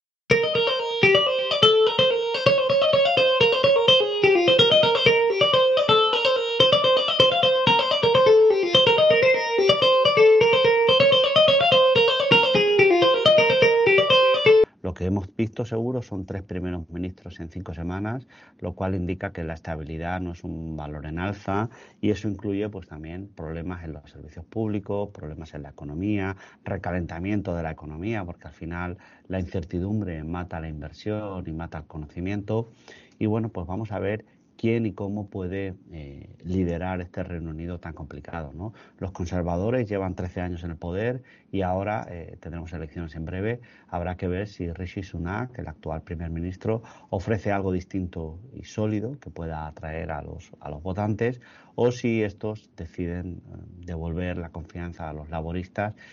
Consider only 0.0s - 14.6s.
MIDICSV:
0, 0, Header, 1, 2, 480
1, 0, Start_track
1, 0, Tempo, 475436
1, 316, Time_signature, 9, 3, 24, 8
1, 14779, End_track
2, 0, Start_track
2, 0, Title_t, "Clean electric guitar"
2, 0, Program_c, 0, 27
2, 315, Note_on_c, 0, 70, 80
2, 435, Note_off_c, 0, 70, 0
2, 439, Note_on_c, 0, 75, 64
2, 554, Note_off_c, 0, 75, 0
2, 558, Note_on_c, 0, 70, 66
2, 679, Note_off_c, 0, 70, 0
2, 679, Note_on_c, 0, 72, 58
2, 803, Note_off_c, 0, 72, 0
2, 803, Note_on_c, 0, 70, 69
2, 1038, Note_off_c, 0, 70, 0
2, 1041, Note_on_c, 0, 67, 61
2, 1157, Note_off_c, 0, 67, 0
2, 1158, Note_on_c, 0, 74, 63
2, 1278, Note_off_c, 0, 74, 0
2, 1278, Note_on_c, 0, 72, 69
2, 1526, Note_off_c, 0, 72, 0
2, 1526, Note_on_c, 0, 74, 68
2, 1639, Note_off_c, 0, 74, 0
2, 1643, Note_on_c, 0, 69, 68
2, 1884, Note_off_c, 0, 69, 0
2, 1884, Note_on_c, 0, 70, 61
2, 1998, Note_off_c, 0, 70, 0
2, 2007, Note_on_c, 0, 72, 67
2, 2127, Note_off_c, 0, 72, 0
2, 2127, Note_on_c, 0, 70, 60
2, 2367, Note_off_c, 0, 70, 0
2, 2367, Note_on_c, 0, 72, 58
2, 2479, Note_off_c, 0, 72, 0
2, 2489, Note_on_c, 0, 73, 86
2, 2604, Note_off_c, 0, 73, 0
2, 2604, Note_on_c, 0, 72, 64
2, 2717, Note_off_c, 0, 72, 0
2, 2722, Note_on_c, 0, 73, 67
2, 2843, Note_off_c, 0, 73, 0
2, 2843, Note_on_c, 0, 75, 59
2, 2956, Note_off_c, 0, 75, 0
2, 2962, Note_on_c, 0, 73, 69
2, 3083, Note_off_c, 0, 73, 0
2, 3083, Note_on_c, 0, 77, 65
2, 3196, Note_off_c, 0, 77, 0
2, 3204, Note_on_c, 0, 72, 66
2, 3436, Note_off_c, 0, 72, 0
2, 3440, Note_on_c, 0, 70, 71
2, 3558, Note_off_c, 0, 70, 0
2, 3558, Note_on_c, 0, 72, 64
2, 3671, Note_off_c, 0, 72, 0
2, 3675, Note_on_c, 0, 73, 68
2, 3796, Note_off_c, 0, 73, 0
2, 3796, Note_on_c, 0, 70, 68
2, 3912, Note_off_c, 0, 70, 0
2, 3920, Note_on_c, 0, 72, 72
2, 4043, Note_off_c, 0, 72, 0
2, 4043, Note_on_c, 0, 68, 60
2, 4275, Note_off_c, 0, 68, 0
2, 4276, Note_on_c, 0, 67, 63
2, 4395, Note_off_c, 0, 67, 0
2, 4395, Note_on_c, 0, 65, 71
2, 4511, Note_off_c, 0, 65, 0
2, 4520, Note_on_c, 0, 72, 59
2, 4631, Note_off_c, 0, 72, 0
2, 4635, Note_on_c, 0, 70, 84
2, 4751, Note_off_c, 0, 70, 0
2, 4760, Note_on_c, 0, 75, 62
2, 4874, Note_off_c, 0, 75, 0
2, 4878, Note_on_c, 0, 70, 76
2, 4998, Note_off_c, 0, 70, 0
2, 4998, Note_on_c, 0, 72, 61
2, 5112, Note_off_c, 0, 72, 0
2, 5112, Note_on_c, 0, 70, 71
2, 5353, Note_off_c, 0, 70, 0
2, 5353, Note_on_c, 0, 67, 65
2, 5464, Note_on_c, 0, 74, 62
2, 5470, Note_off_c, 0, 67, 0
2, 5585, Note_off_c, 0, 74, 0
2, 5589, Note_on_c, 0, 72, 71
2, 5827, Note_off_c, 0, 72, 0
2, 5827, Note_on_c, 0, 74, 67
2, 5942, Note_off_c, 0, 74, 0
2, 5946, Note_on_c, 0, 69, 67
2, 6189, Note_off_c, 0, 69, 0
2, 6189, Note_on_c, 0, 70, 63
2, 6308, Note_off_c, 0, 70, 0
2, 6308, Note_on_c, 0, 72, 66
2, 6424, Note_off_c, 0, 72, 0
2, 6424, Note_on_c, 0, 70, 60
2, 6662, Note_off_c, 0, 70, 0
2, 6666, Note_on_c, 0, 72, 57
2, 6786, Note_off_c, 0, 72, 0
2, 6790, Note_on_c, 0, 74, 78
2, 6903, Note_off_c, 0, 74, 0
2, 6907, Note_on_c, 0, 72, 66
2, 7035, Note_off_c, 0, 72, 0
2, 7035, Note_on_c, 0, 74, 67
2, 7151, Note_off_c, 0, 74, 0
2, 7151, Note_on_c, 0, 75, 58
2, 7264, Note_off_c, 0, 75, 0
2, 7268, Note_on_c, 0, 72, 72
2, 7383, Note_off_c, 0, 72, 0
2, 7387, Note_on_c, 0, 77, 57
2, 7498, Note_off_c, 0, 77, 0
2, 7502, Note_on_c, 0, 72, 63
2, 7740, Note_off_c, 0, 72, 0
2, 7744, Note_on_c, 0, 70, 71
2, 7866, Note_off_c, 0, 70, 0
2, 7866, Note_on_c, 0, 72, 60
2, 7988, Note_off_c, 0, 72, 0
2, 7988, Note_on_c, 0, 74, 65
2, 8107, Note_off_c, 0, 74, 0
2, 8111, Note_on_c, 0, 70, 59
2, 8224, Note_off_c, 0, 70, 0
2, 8228, Note_on_c, 0, 72, 69
2, 8345, Note_on_c, 0, 69, 59
2, 8348, Note_off_c, 0, 72, 0
2, 8587, Note_off_c, 0, 69, 0
2, 8587, Note_on_c, 0, 67, 65
2, 8713, Note_off_c, 0, 67, 0
2, 8713, Note_on_c, 0, 65, 69
2, 8830, Note_off_c, 0, 65, 0
2, 8831, Note_on_c, 0, 72, 59
2, 8949, Note_off_c, 0, 72, 0
2, 8953, Note_on_c, 0, 70, 82
2, 9064, Note_off_c, 0, 70, 0
2, 9068, Note_on_c, 0, 75, 63
2, 9188, Note_off_c, 0, 75, 0
2, 9192, Note_on_c, 0, 70, 67
2, 9310, Note_off_c, 0, 70, 0
2, 9315, Note_on_c, 0, 72, 63
2, 9433, Note_off_c, 0, 72, 0
2, 9433, Note_on_c, 0, 70, 71
2, 9677, Note_off_c, 0, 70, 0
2, 9677, Note_on_c, 0, 67, 66
2, 9787, Note_on_c, 0, 74, 62
2, 9793, Note_off_c, 0, 67, 0
2, 9908, Note_off_c, 0, 74, 0
2, 9916, Note_on_c, 0, 72, 75
2, 10145, Note_off_c, 0, 72, 0
2, 10149, Note_on_c, 0, 74, 70
2, 10268, Note_on_c, 0, 69, 60
2, 10269, Note_off_c, 0, 74, 0
2, 10507, Note_off_c, 0, 69, 0
2, 10511, Note_on_c, 0, 70, 65
2, 10630, Note_off_c, 0, 70, 0
2, 10632, Note_on_c, 0, 72, 66
2, 10749, Note_on_c, 0, 70, 60
2, 10751, Note_off_c, 0, 72, 0
2, 10989, Note_off_c, 0, 70, 0
2, 10991, Note_on_c, 0, 72, 62
2, 11103, Note_off_c, 0, 72, 0
2, 11107, Note_on_c, 0, 73, 81
2, 11226, Note_off_c, 0, 73, 0
2, 11230, Note_on_c, 0, 72, 65
2, 11346, Note_off_c, 0, 72, 0
2, 11346, Note_on_c, 0, 73, 66
2, 11465, Note_off_c, 0, 73, 0
2, 11469, Note_on_c, 0, 75, 59
2, 11587, Note_off_c, 0, 75, 0
2, 11591, Note_on_c, 0, 73, 74
2, 11711, Note_off_c, 0, 73, 0
2, 11718, Note_on_c, 0, 77, 60
2, 11828, Note_off_c, 0, 77, 0
2, 11832, Note_on_c, 0, 72, 64
2, 12069, Note_off_c, 0, 72, 0
2, 12073, Note_on_c, 0, 70, 68
2, 12195, Note_off_c, 0, 70, 0
2, 12195, Note_on_c, 0, 72, 68
2, 12315, Note_off_c, 0, 72, 0
2, 12315, Note_on_c, 0, 73, 67
2, 12433, Note_off_c, 0, 73, 0
2, 12437, Note_on_c, 0, 70, 65
2, 12553, Note_off_c, 0, 70, 0
2, 12553, Note_on_c, 0, 72, 70
2, 12672, Note_off_c, 0, 72, 0
2, 12672, Note_on_c, 0, 68, 65
2, 12910, Note_off_c, 0, 68, 0
2, 12914, Note_on_c, 0, 67, 61
2, 13030, Note_off_c, 0, 67, 0
2, 13030, Note_on_c, 0, 65, 75
2, 13146, Note_on_c, 0, 72, 59
2, 13151, Note_off_c, 0, 65, 0
2, 13268, Note_off_c, 0, 72, 0
2, 13268, Note_on_c, 0, 70, 82
2, 13381, Note_off_c, 0, 70, 0
2, 13385, Note_on_c, 0, 75, 64
2, 13509, Note_off_c, 0, 75, 0
2, 13510, Note_on_c, 0, 70, 73
2, 13628, Note_on_c, 0, 72, 60
2, 13631, Note_off_c, 0, 70, 0
2, 13750, Note_off_c, 0, 72, 0
2, 13754, Note_on_c, 0, 70, 69
2, 13993, Note_off_c, 0, 70, 0
2, 14000, Note_on_c, 0, 67, 64
2, 14116, Note_on_c, 0, 74, 62
2, 14117, Note_off_c, 0, 67, 0
2, 14233, Note_off_c, 0, 74, 0
2, 14237, Note_on_c, 0, 72, 76
2, 14480, Note_off_c, 0, 72, 0
2, 14480, Note_on_c, 0, 74, 70
2, 14597, Note_off_c, 0, 74, 0
2, 14602, Note_on_c, 0, 69, 64
2, 14779, Note_off_c, 0, 69, 0
2, 14779, End_track
0, 0, End_of_file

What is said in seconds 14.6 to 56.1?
Lo que hemos visto seguro son tres primeros ministros en cinco semanas, lo cual indica que la estabilidad no es un valor en alza y eso incluye pues también problemas en los servicios públicos, problemas en la economía, recalentamiento de la economía, porque al final la incertidumbre mata la inversión y mata el conocimiento. Y bueno, pues vamos a ver quién y cómo puede eh, liderar este Reino Unido tan complicado. Los conservadores llevan 13 años en el poder y ahora eh, tendremos elecciones en breve. Habrá que ver si Rishi Sunak, el actual primer ministro, ofrece algo distinto y sólido que pueda atraer a los, a los votantes o si estos deciden eh, devolver la confianza a los laboristas